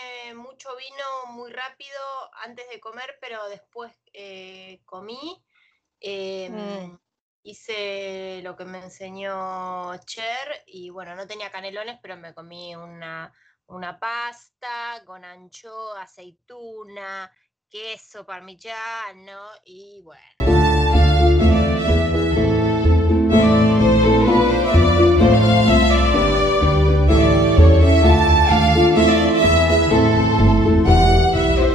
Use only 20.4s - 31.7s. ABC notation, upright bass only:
X:1
M:2/4
L:1/8
Q:"Swing" 1/4=127
K:Am
V:1 name="Upright bass" clef=bass
D,,2 D,,2 | E,,2 E,,2 | A,,,2 E,,2 | A,,,2 _B,,,2 |
B,,,2 F,,2 | A,,,2 C,,2 | G,,,2 D,,2 | A,,,2 E,,2 |
D,,2 ^D,,2 | E,,2 E,,2 | A,,, A,,, G,,, E,,, | [K:Em] E,,,2 B,,,2 |]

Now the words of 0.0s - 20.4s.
mucho vino muy rápido antes de comer, pero después eh, comí. Mm. Hice lo que me enseñó Cher y bueno, no tenía canelones, pero me comí una, una pasta con ancho, aceituna, queso parmigiano y bueno,